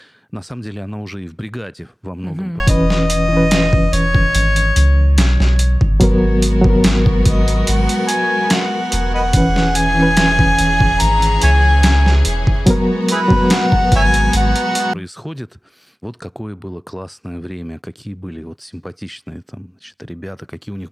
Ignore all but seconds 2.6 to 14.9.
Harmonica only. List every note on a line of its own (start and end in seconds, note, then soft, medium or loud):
2.69 3.96 D#5 loud
3.94 5.18 C#5 medium
7.27 7.71 D#5 medium
7.69 8.12 F#5 loud
8.10 8.54 G#5 loud
8.53 9.14 F#5 medium
9.14 9.21 B4 medium
9.14 9.23 D#5 medium
9.14 9.78 F#5 loud
9.76 11.02 G#5 loud
11.01 11.42 A#5 loud
11.43 11.50 C#5 medium
11.43 11.49 E5 medium
11.43 12.22 G#5 loud
13.12 13.19 E4 medium
13.12 13.19 G#4 medium
13.12 13.55 B4 loud
13.53 13.94 F#5 loud
13.95 14.02 C#5 medium
13.95 14.02 E5 medium
13.95 14.33 G#5 loud
14.37 14.94 F#5 loud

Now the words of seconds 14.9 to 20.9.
происходит. Вот какое было классное время, какие были вот симпатичные там, значит, ребята, какие у них